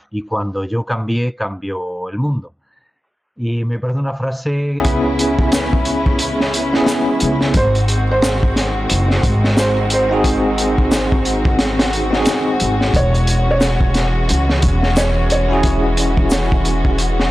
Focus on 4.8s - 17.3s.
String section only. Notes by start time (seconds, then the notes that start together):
Already playing: C#3 G#3 E4
4.85 C#4
7.54 D#3 C4 F#4
12.94 E3 G#3 C#4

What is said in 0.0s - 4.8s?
Y cuando yo cambié, cambió el mundo. Y me parece una frase